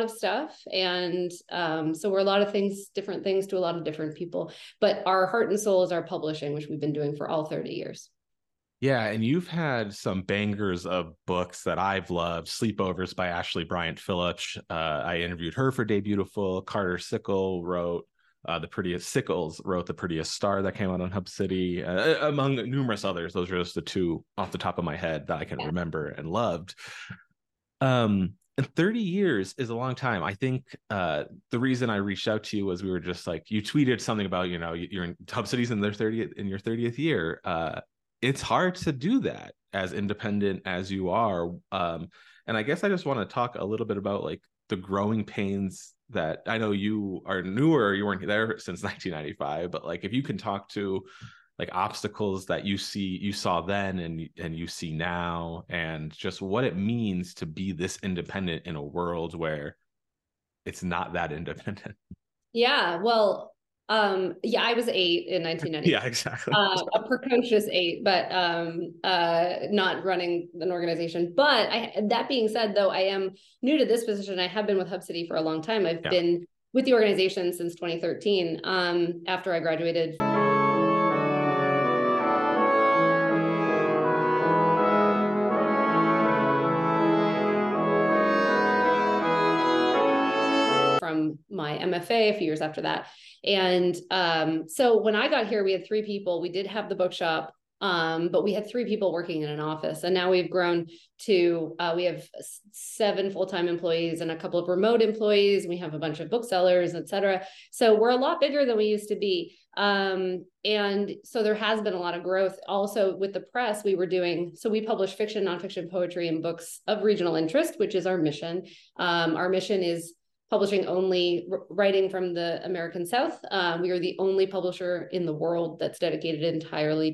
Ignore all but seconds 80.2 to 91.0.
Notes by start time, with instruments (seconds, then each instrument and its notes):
Already playing: bass trombone C#3, trombone G#3, trumpet E4, cornet A4
80.35 bass trombone C#3, trumpet A4, cornet C#5
80.73 bass trombone E3, cornet C#5
81.09 bass trombone D3, trombone F#3, trumpet F#4, cornet D5
81.46 bass trombone C#3, trumpet F#4
81.83 bass trombone B2, trombone B3, trumpet E4
82.20 bass trombone A2, trumpet D4, cornet A4
82.57 bass trombone A2, trombone A3, trumpet C#4, cornet C#5
82.94 bass trombone E3
83.30 bass trombone E3, trombone G#3, trumpet E4, cornet G#4
83.67 bass trombone B2, trombone D#3
84.04 bass trombone B2, trumpet B3, cornet B4
84.40 bass trombone G#2, trombone E3, cornet B4
84.77 bass trombone G#2, trombone G#3, trumpet B3, cornet E5
85.14 bass trombone B2, trombone G#3
85.50 bass trombone A2, trombone A3, trumpet C#4, cornet C#5
85.57 cornet D#5
85.64 cornet C#5
85.87 bass trombone E3, cornet C#5
86.24 bass trombone C#3, trumpet E4, cornet B4
86.61 trombone E3, cornet A4
86.99 bass trombone E3, trombone G#3, cornet G#4
87.36 bass trombone B2
87.73 bass trombone E2, trombone G#3, trumpet E4, cornet C#5
88.11 bass trombone F#2, trumpet D#4
88.47 bass trombone G#2, trombone B3, cornet B4
88.84 bass trombone G#2, trombone B3, trumpet E4
89.20 bass trombone E2, trombone E4, trumpet G#4, cornet B4
89.57 bass trombone B2, trumpet G#4
89.94 bass trombone A2, trombone C#4, trumpet A4, cornet C#5
90.31 trombone C#4
90.67 bass trombone C#3, trombone B3, cornet E5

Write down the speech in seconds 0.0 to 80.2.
of stuff. And um, so we're a lot of things, different things to a lot of different people. But our heart and soul is our publishing, which we've been doing for all 30 years. Yeah, and you've had some bangers of books that I've loved. Sleepovers by Ashleigh Bryant Phillips. Uh, I interviewed her for Debutiful. Carter Sickle wrote uh, the prettiest Sickels wrote the prettiest star that came out on Hub City, uh, among numerous others. Those are just the two off the top of my head that I can remember and loved. Um, and 30 years is a long time. I think uh, the reason I reached out to you was we were just like you tweeted something about you know you're in Hub Cities in their 30th in your 30th year. It's hard to do that as independent as you are. Um, and I guess I just want to talk a little bit about like the growing pains that I know you are newer, you weren't there since 1995, but like if you can talk to like obstacles that you see you saw then and and you see now and just what it means to be this independent in a world where it's not that independent. Yeah, well, um, yeah, I was eight in 1990. yeah, exactly. Uh, a precocious eight, but um, uh, not running an organization. But I, that being said, though, I am new to this position. I have been with Hub City for a long time. I've yeah. been with the organization since 2013 um, after I graduated